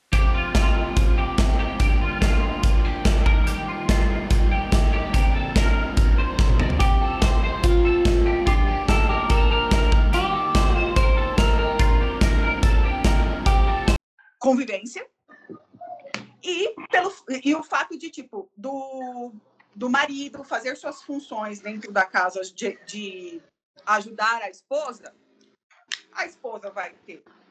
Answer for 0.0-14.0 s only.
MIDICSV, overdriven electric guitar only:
0, 0, Header, 1, 2, 480
1, 0, Start_track
1, 0, Tempo, 416667
1, 150, Time_signature, 4, 2, 24, 8
1, 16084, End_track
2, 0, Start_track
2, 0, Title_t, "Overdriven electric guitar"
2, 0, Program_c, 0, 29
2, 141, Note_on_c, 0, 53, 69
2, 148, Note_on_c, 0, 60, 77
2, 156, Note_on_c, 0, 65, 75
2, 162, Note_on_c, 0, 67, 73
2, 613, Note_off_c, 0, 53, 0
2, 616, Note_off_c, 0, 60, 0
2, 618, Note_on_c, 0, 53, 53
2, 630, Note_on_c, 0, 60, 51
2, 634, Note_off_c, 0, 65, 0
2, 639, Note_on_c, 0, 65, 60
2, 643, Note_off_c, 0, 67, 0
2, 648, Note_on_c, 0, 67, 58
2, 1101, Note_off_c, 0, 60, 0
2, 1102, Note_off_c, 0, 53, 0
2, 1106, Note_on_c, 0, 53, 52
2, 1115, Note_on_c, 0, 60, 55
2, 1120, Note_off_c, 0, 65, 0
2, 1125, Note_on_c, 0, 65, 56
2, 1129, Note_off_c, 0, 67, 0
2, 1133, Note_on_c, 0, 67, 57
2, 1572, Note_off_c, 0, 53, 0
2, 1583, Note_off_c, 0, 60, 0
2, 1586, Note_on_c, 0, 53, 51
2, 1593, Note_off_c, 0, 65, 0
2, 1596, Note_on_c, 0, 60, 57
2, 1607, Note_on_c, 0, 65, 59
2, 1611, Note_off_c, 0, 67, 0
2, 1615, Note_on_c, 0, 67, 59
2, 2065, Note_off_c, 0, 53, 0
2, 2070, Note_on_c, 0, 43, 72
2, 2074, Note_on_c, 0, 50, 68
2, 2075, Note_off_c, 0, 60, 0
2, 2077, Note_off_c, 0, 65, 0
2, 2079, Note_on_c, 0, 53, 76
2, 2082, Note_on_c, 0, 58, 79
2, 2082, Note_on_c, 0, 62, 67
2, 2084, Note_off_c, 0, 67, 0
2, 2088, Note_on_c, 0, 67, 74
2, 2536, Note_off_c, 0, 53, 0
2, 2549, Note_on_c, 0, 53, 55
2, 2552, Note_off_c, 0, 43, 0
2, 2553, Note_off_c, 0, 58, 0
2, 2554, Note_off_c, 0, 50, 0
2, 2555, Note_off_c, 0, 62, 0
2, 2558, Note_on_c, 0, 58, 56
2, 2569, Note_on_c, 0, 62, 59
2, 2570, Note_off_c, 0, 67, 0
2, 2574, Note_on_c, 0, 67, 58
2, 3016, Note_off_c, 0, 53, 0
2, 3029, Note_on_c, 0, 53, 57
2, 3034, Note_off_c, 0, 58, 0
2, 3034, Note_off_c, 0, 62, 0
2, 3039, Note_on_c, 0, 58, 62
2, 3048, Note_on_c, 0, 62, 58
2, 3053, Note_off_c, 0, 67, 0
2, 3057, Note_on_c, 0, 67, 61
2, 3497, Note_off_c, 0, 53, 0
2, 3511, Note_on_c, 0, 53, 56
2, 3521, Note_off_c, 0, 58, 0
2, 3522, Note_off_c, 0, 62, 0
2, 3525, Note_on_c, 0, 58, 52
2, 3535, Note_on_c, 0, 62, 53
2, 3540, Note_off_c, 0, 67, 0
2, 3545, Note_on_c, 0, 67, 59
2, 3745, Note_off_c, 0, 67, 0
2, 3753, Note_off_c, 0, 53, 0
2, 3756, Note_off_c, 0, 58, 0
2, 3759, Note_on_c, 0, 67, 61
2, 3761, Note_off_c, 0, 62, 0
2, 3766, Note_on_c, 0, 63, 56
2, 3770, Note_on_c, 0, 58, 49
2, 3776, Note_on_c, 0, 55, 51
2, 3781, Note_on_c, 0, 51, 51
2, 4454, Note_off_c, 0, 55, 0
2, 4468, Note_on_c, 0, 55, 61
2, 4474, Note_off_c, 0, 58, 0
2, 4476, Note_off_c, 0, 63, 0
2, 4478, Note_off_c, 0, 67, 0
2, 4478, Note_on_c, 0, 58, 53
2, 4489, Note_off_c, 0, 51, 0
2, 4490, Note_on_c, 0, 63, 58
2, 4499, Note_on_c, 0, 67, 58
2, 4939, Note_off_c, 0, 55, 0
2, 4953, Note_on_c, 0, 55, 56
2, 4958, Note_off_c, 0, 63, 0
2, 4960, Note_off_c, 0, 58, 0
2, 4965, Note_on_c, 0, 58, 55
2, 4968, Note_off_c, 0, 67, 0
2, 4972, Note_on_c, 0, 63, 60
2, 4982, Note_on_c, 0, 67, 60
2, 5412, Note_off_c, 0, 55, 0
2, 5426, Note_on_c, 0, 55, 58
2, 5434, Note_off_c, 0, 63, 0
2, 5435, Note_off_c, 0, 58, 0
2, 5440, Note_on_c, 0, 58, 58
2, 5443, Note_off_c, 0, 67, 0
2, 5448, Note_on_c, 0, 63, 61
2, 5457, Note_on_c, 0, 67, 65
2, 5912, Note_off_c, 0, 55, 0
2, 5916, Note_on_c, 0, 46, 76
2, 5919, Note_off_c, 0, 58, 0
2, 5919, Note_on_c, 0, 50, 70
2, 5922, Note_off_c, 0, 63, 0
2, 5924, Note_on_c, 0, 53, 73
2, 5927, Note_off_c, 0, 67, 0
2, 5927, Note_on_c, 0, 60, 84
2, 5928, Note_on_c, 0, 62, 80
2, 5936, Note_on_c, 0, 70, 85
2, 6389, Note_off_c, 0, 53, 0
2, 6393, Note_on_c, 0, 53, 56
2, 6397, Note_off_c, 0, 46, 0
2, 6398, Note_off_c, 0, 50, 0
2, 6402, Note_off_c, 0, 60, 0
2, 6403, Note_off_c, 0, 62, 0
2, 6406, Note_off_c, 0, 70, 0
2, 6406, Note_on_c, 0, 60, 51
2, 6415, Note_on_c, 0, 62, 63
2, 6424, Note_on_c, 0, 70, 65
2, 6870, Note_off_c, 0, 53, 0
2, 6874, Note_on_c, 0, 53, 64
2, 6878, Note_off_c, 0, 62, 0
2, 6879, Note_off_c, 0, 60, 0
2, 6884, Note_on_c, 0, 60, 59
2, 6890, Note_off_c, 0, 70, 0
2, 6892, Note_on_c, 0, 62, 58
2, 6903, Note_on_c, 0, 70, 57
2, 7344, Note_off_c, 0, 53, 0
2, 7348, Note_on_c, 0, 53, 61
2, 7353, Note_off_c, 0, 62, 0
2, 7354, Note_off_c, 0, 60, 0
2, 7359, Note_on_c, 0, 60, 57
2, 7363, Note_off_c, 0, 70, 0
2, 7367, Note_on_c, 0, 62, 55
2, 7377, Note_on_c, 0, 70, 63
2, 7831, Note_off_c, 0, 53, 0
2, 7831, Note_off_c, 0, 60, 0
2, 7836, Note_on_c, 0, 53, 71
2, 7841, Note_off_c, 0, 62, 0
2, 7845, Note_on_c, 0, 60, 70
2, 7847, Note_off_c, 0, 70, 0
2, 7850, Note_on_c, 0, 65, 66
2, 7855, Note_on_c, 0, 67, 68
2, 8053, Note_off_c, 0, 67, 0
2, 8066, Note_off_c, 0, 65, 0
2, 8066, Note_on_c, 0, 67, 47
2, 8076, Note_off_c, 0, 53, 0
2, 8080, Note_on_c, 0, 65, 40
2, 8081, Note_off_c, 0, 60, 0
2, 8097, Note_on_c, 0, 60, 36
2, 8302, Note_off_c, 0, 60, 0
2, 8306, Note_on_c, 0, 53, 70
2, 8311, Note_off_c, 0, 65, 0
2, 8311, Note_off_c, 0, 67, 0
2, 8316, Note_on_c, 0, 60, 78
2, 8324, Note_on_c, 0, 65, 72
2, 8325, Note_on_c, 0, 67, 84
2, 8526, Note_off_c, 0, 67, 0
2, 8539, Note_on_c, 0, 67, 53
2, 8543, Note_off_c, 0, 65, 0
2, 8551, Note_off_c, 0, 53, 0
2, 8556, Note_off_c, 0, 60, 0
2, 8557, Note_on_c, 0, 65, 43
2, 8569, Note_on_c, 0, 60, 41
2, 8771, Note_off_c, 0, 60, 0
2, 8774, Note_on_c, 0, 53, 53
2, 8781, Note_off_c, 0, 65, 0
2, 8785, Note_on_c, 0, 60, 51
2, 8787, Note_off_c, 0, 67, 0
2, 8795, Note_on_c, 0, 65, 60
2, 8805, Note_on_c, 0, 67, 56
2, 9002, Note_off_c, 0, 67, 0
2, 9016, Note_on_c, 0, 67, 46
2, 9021, Note_off_c, 0, 65, 0
2, 9025, Note_off_c, 0, 53, 0
2, 9030, Note_off_c, 0, 60, 0
2, 9035, Note_on_c, 0, 65, 43
2, 9047, Note_on_c, 0, 60, 42
2, 9261, Note_off_c, 0, 60, 0
2, 9266, Note_off_c, 0, 67, 0
2, 9268, Note_on_c, 0, 53, 68
2, 9269, Note_off_c, 0, 65, 0
2, 9275, Note_on_c, 0, 60, 65
2, 9283, Note_on_c, 0, 65, 73
2, 9288, Note_on_c, 0, 67, 70
2, 9493, Note_off_c, 0, 67, 0
2, 9507, Note_on_c, 0, 67, 46
2, 9511, Note_off_c, 0, 53, 0
2, 9511, Note_off_c, 0, 65, 0
2, 9514, Note_off_c, 0, 60, 0
2, 9524, Note_on_c, 0, 65, 49
2, 9533, Note_on_c, 0, 60, 40
2, 9749, Note_on_c, 0, 43, 64
2, 9751, Note_off_c, 0, 67, 0
2, 9757, Note_on_c, 0, 50, 70
2, 9758, Note_off_c, 0, 60, 0
2, 9759, Note_off_c, 0, 65, 0
2, 9762, Note_on_c, 0, 53, 71
2, 9763, Note_on_c, 0, 58, 70
2, 9768, Note_on_c, 0, 62, 75
2, 9769, Note_on_c, 0, 67, 74
2, 9980, Note_off_c, 0, 67, 0
2, 9990, Note_off_c, 0, 62, 0
2, 9991, Note_off_c, 0, 43, 0
2, 9994, Note_on_c, 0, 67, 47
2, 9996, Note_off_c, 0, 50, 0
2, 9998, Note_off_c, 0, 53, 0
2, 9998, Note_off_c, 0, 58, 0
2, 10004, Note_on_c, 0, 62, 44
2, 10012, Note_on_c, 0, 58, 38
2, 10023, Note_on_c, 0, 53, 39
2, 10227, Note_off_c, 0, 53, 0
2, 10230, Note_off_c, 0, 58, 0
2, 10232, Note_off_c, 0, 62, 0
2, 10232, Note_on_c, 0, 43, 76
2, 10234, Note_off_c, 0, 67, 0
2, 10236, Note_on_c, 0, 50, 66
2, 10241, Note_on_c, 0, 53, 69
2, 10243, Note_on_c, 0, 58, 80
2, 10246, Note_on_c, 0, 62, 72
2, 10249, Note_on_c, 0, 67, 79
2, 10462, Note_off_c, 0, 67, 0
2, 10470, Note_off_c, 0, 62, 0
2, 10473, Note_off_c, 0, 43, 0
2, 10474, Note_off_c, 0, 50, 0
2, 10476, Note_on_c, 0, 67, 47
2, 10477, Note_off_c, 0, 53, 0
2, 10478, Note_off_c, 0, 58, 0
2, 10483, Note_on_c, 0, 62, 47
2, 10496, Note_on_c, 0, 58, 44
2, 10508, Note_on_c, 0, 53, 37
2, 10691, Note_off_c, 0, 53, 0
2, 10704, Note_off_c, 0, 58, 0
2, 10705, Note_on_c, 0, 53, 51
2, 10714, Note_off_c, 0, 62, 0
2, 10714, Note_off_c, 0, 67, 0
2, 10718, Note_on_c, 0, 58, 56
2, 10728, Note_on_c, 0, 62, 55
2, 10736, Note_on_c, 0, 67, 55
2, 10929, Note_off_c, 0, 67, 0
2, 10937, Note_off_c, 0, 62, 0
2, 10943, Note_on_c, 0, 67, 47
2, 10945, Note_off_c, 0, 58, 0
2, 10949, Note_off_c, 0, 53, 0
2, 10950, Note_on_c, 0, 62, 44
2, 10959, Note_on_c, 0, 58, 41
2, 10970, Note_on_c, 0, 53, 42
2, 11180, Note_off_c, 0, 53, 0
2, 11183, Note_off_c, 0, 58, 0
2, 11183, Note_on_c, 0, 43, 57
2, 11187, Note_off_c, 0, 67, 0
2, 11189, Note_off_c, 0, 62, 0
2, 11191, Note_on_c, 0, 50, 76
2, 11193, Note_on_c, 0, 53, 68
2, 11197, Note_on_c, 0, 58, 76
2, 11202, Note_on_c, 0, 62, 75
2, 11205, Note_on_c, 0, 67, 73
2, 11407, Note_off_c, 0, 67, 0
2, 11421, Note_on_c, 0, 67, 41
2, 11427, Note_off_c, 0, 43, 0
2, 11431, Note_off_c, 0, 50, 0
2, 11433, Note_off_c, 0, 53, 0
2, 11434, Note_off_c, 0, 58, 0
2, 11436, Note_off_c, 0, 62, 0
2, 11441, Note_on_c, 0, 63, 40
2, 11453, Note_on_c, 0, 58, 40
2, 11654, Note_off_c, 0, 58, 0
2, 11658, Note_on_c, 0, 51, 70
2, 11666, Note_off_c, 0, 63, 0
2, 11666, Note_off_c, 0, 67, 0
2, 11667, Note_on_c, 0, 55, 70
2, 11668, Note_on_c, 0, 58, 74
2, 11679, Note_on_c, 0, 67, 80
2, 11680, Note_on_c, 0, 63, 73
2, 11894, Note_off_c, 0, 67, 0
2, 11905, Note_off_c, 0, 51, 0
2, 11907, Note_off_c, 0, 63, 0
2, 11908, Note_on_c, 0, 67, 43
2, 11909, Note_off_c, 0, 55, 0
2, 11909, Note_off_c, 0, 58, 0
2, 11921, Note_on_c, 0, 63, 40
2, 11938, Note_on_c, 0, 58, 33
2, 12139, Note_off_c, 0, 58, 0
2, 12146, Note_off_c, 0, 63, 0
2, 12147, Note_on_c, 0, 51, 74
2, 12149, Note_off_c, 0, 67, 0
2, 12151, Note_on_c, 0, 55, 74
2, 12153, Note_on_c, 0, 58, 85
2, 12160, Note_on_c, 0, 63, 74
2, 12162, Note_on_c, 0, 67, 75
2, 12366, Note_off_c, 0, 67, 0
2, 12379, Note_on_c, 0, 67, 51
2, 12385, Note_off_c, 0, 63, 0
2, 12389, Note_off_c, 0, 51, 0
2, 12391, Note_off_c, 0, 55, 0
2, 12391, Note_off_c, 0, 58, 0
2, 12399, Note_on_c, 0, 63, 48
2, 12407, Note_on_c, 0, 58, 43
2, 12620, Note_off_c, 0, 58, 0
2, 12622, Note_on_c, 0, 55, 54
2, 12625, Note_off_c, 0, 67, 0
2, 12628, Note_off_c, 0, 63, 0
2, 12634, Note_on_c, 0, 58, 55
2, 12641, Note_on_c, 0, 63, 61
2, 12648, Note_on_c, 0, 67, 55
2, 12853, Note_off_c, 0, 67, 0
2, 12866, Note_off_c, 0, 55, 0
2, 12867, Note_on_c, 0, 67, 50
2, 12868, Note_off_c, 0, 63, 0
2, 12872, Note_off_c, 0, 58, 0
2, 12882, Note_on_c, 0, 63, 44
2, 12893, Note_on_c, 0, 58, 41
2, 13094, Note_off_c, 0, 58, 0
2, 13100, Note_on_c, 0, 51, 70
2, 13103, Note_off_c, 0, 63, 0
2, 13107, Note_on_c, 0, 55, 66
2, 13108, Note_off_c, 0, 67, 0
2, 13108, Note_on_c, 0, 58, 74
2, 13117, Note_on_c, 0, 63, 76
2, 13121, Note_on_c, 0, 67, 66
2, 13323, Note_off_c, 0, 67, 0
2, 13336, Note_on_c, 0, 67, 45
2, 13337, Note_off_c, 0, 63, 0
2, 13345, Note_off_c, 0, 51, 0
2, 13348, Note_off_c, 0, 55, 0
2, 13349, Note_off_c, 0, 58, 0
2, 13351, Note_on_c, 0, 63, 39
2, 13362, Note_on_c, 0, 58, 35
2, 13579, Note_on_c, 0, 46, 68
2, 13583, Note_off_c, 0, 67, 0
2, 13585, Note_on_c, 0, 50, 71
2, 13588, Note_off_c, 0, 58, 0
2, 13589, Note_on_c, 0, 53, 68
2, 13590, Note_off_c, 0, 63, 0
2, 13593, Note_on_c, 0, 60, 74
2, 13598, Note_on_c, 0, 62, 72
2, 13598, Note_on_c, 0, 70, 80
2, 13813, Note_off_c, 0, 70, 0
2, 13824, Note_off_c, 0, 46, 0
2, 13825, Note_off_c, 0, 62, 0
2, 13827, Note_off_c, 0, 50, 0
2, 13827, Note_on_c, 0, 70, 50
2, 13829, Note_off_c, 0, 53, 0
2, 13831, Note_off_c, 0, 60, 0
2, 13839, Note_on_c, 0, 62, 43
2, 13849, Note_on_c, 0, 60, 40
2, 13858, Note_on_c, 0, 53, 39
2, 14064, Note_off_c, 0, 53, 0
2, 14067, Note_off_c, 0, 60, 0
2, 14067, Note_on_c, 0, 46, 79
2, 14068, Note_off_c, 0, 70, 0
2, 14072, Note_on_c, 0, 50, 81
2, 14074, Note_off_c, 0, 62, 0
2, 14078, Note_on_c, 0, 53, 89
2, 14081, Note_on_c, 0, 60, 85
2, 14087, Note_on_c, 0, 62, 94
2, 14090, Note_on_c, 0, 70, 94
2, 14287, Note_off_c, 0, 70, 0
2, 14298, Note_off_c, 0, 62, 0
2, 14301, Note_on_c, 0, 70, 55
2, 14305, Note_off_c, 0, 60, 0
2, 14308, Note_off_c, 0, 46, 0
2, 14310, Note_off_c, 0, 50, 0
2, 14312, Note_on_c, 0, 62, 47
2, 14313, Note_off_c, 0, 53, 0
2, 14318, Note_on_c, 0, 60, 43
2, 14326, Note_on_c, 0, 53, 44
2, 14522, Note_off_c, 0, 53, 0
2, 14535, Note_off_c, 0, 60, 0
2, 14536, Note_on_c, 0, 53, 54
2, 14545, Note_off_c, 0, 70, 0
2, 14547, Note_off_c, 0, 62, 0
2, 14549, Note_on_c, 0, 60, 60
2, 14560, Note_on_c, 0, 62, 65
2, 14564, Note_on_c, 0, 70, 63
2, 14768, Note_off_c, 0, 70, 0
2, 14782, Note_off_c, 0, 53, 0
2, 14782, Note_on_c, 0, 70, 48
2, 14786, Note_off_c, 0, 62, 0
2, 14789, Note_off_c, 0, 60, 0
2, 14800, Note_on_c, 0, 62, 45
2, 14808, Note_on_c, 0, 60, 52
2, 14814, Note_on_c, 0, 53, 47
2, 15021, Note_off_c, 0, 53, 0
2, 15025, Note_off_c, 0, 70, 0
2, 15026, Note_on_c, 0, 46, 72
2, 15028, Note_off_c, 0, 60, 0
2, 15030, Note_off_c, 0, 62, 0
2, 15030, Note_on_c, 0, 50, 76
2, 15035, Note_on_c, 0, 53, 76
2, 15042, Note_on_c, 0, 60, 71
2, 15044, Note_on_c, 0, 62, 83
2, 15046, Note_on_c, 0, 70, 81
2, 15245, Note_off_c, 0, 70, 0
2, 15255, Note_off_c, 0, 62, 0
2, 15258, Note_on_c, 0, 70, 48
2, 15265, Note_off_c, 0, 60, 0
2, 15267, Note_off_c, 0, 46, 0
2, 15269, Note_off_c, 0, 50, 0
2, 15269, Note_on_c, 0, 62, 50
2, 15271, Note_off_c, 0, 53, 0
2, 15279, Note_on_c, 0, 60, 46
2, 15290, Note_on_c, 0, 53, 38
2, 15482, Note_off_c, 0, 53, 0
2, 15490, Note_off_c, 0, 60, 0
2, 15496, Note_on_c, 0, 53, 70
2, 15503, Note_off_c, 0, 70, 0
2, 15503, Note_on_c, 0, 60, 74
2, 15508, Note_off_c, 0, 62, 0
2, 15514, Note_on_c, 0, 65, 69
2, 15519, Note_on_c, 0, 67, 71
2, 15722, Note_off_c, 0, 67, 0
2, 15736, Note_on_c, 0, 67, 48
2, 15742, Note_off_c, 0, 53, 0
2, 15742, Note_off_c, 0, 65, 0
2, 15746, Note_off_c, 0, 60, 0
2, 15756, Note_on_c, 0, 65, 41
2, 15766, Note_on_c, 0, 60, 33
2, 15963, Note_off_c, 0, 60, 0
2, 15971, Note_off_c, 0, 65, 0
2, 15971, Note_on_c, 0, 53, 71
2, 15975, Note_off_c, 0, 67, 0
2, 15977, Note_on_c, 0, 60, 70
2, 15985, Note_on_c, 0, 65, 75
2, 15989, Note_on_c, 0, 67, 85
2, 16084, Note_off_c, 0, 53, 0
2, 16084, Note_off_c, 0, 60, 0
2, 16084, Note_off_c, 0, 65, 0
2, 16084, Note_off_c, 0, 67, 0
2, 16084, End_track
0, 0, End_of_file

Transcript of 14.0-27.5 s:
convivência. E, pelo, e o fato de, tipo, do, do marido fazer suas funções dentro da casa de, de ajudar a esposa, a esposa vai ter